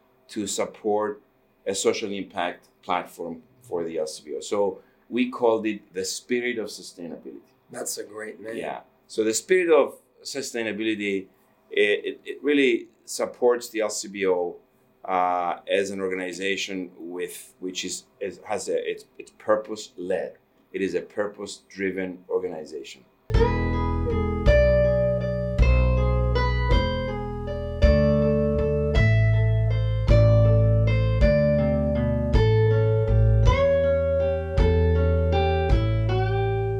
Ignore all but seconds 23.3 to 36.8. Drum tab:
BD |o--o--o--o--|o--o--o--o--|o--o--o--o--|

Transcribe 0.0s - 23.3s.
to support a social impact platform for the LCBO. So, we called it the spirit of sustainability. That's a great name. Yeah. So, the spirit of sustainability, it, it, it really supports the LCBO uh, as an organization with which is, is has a it's, it's purpose led. It is a purpose driven organization.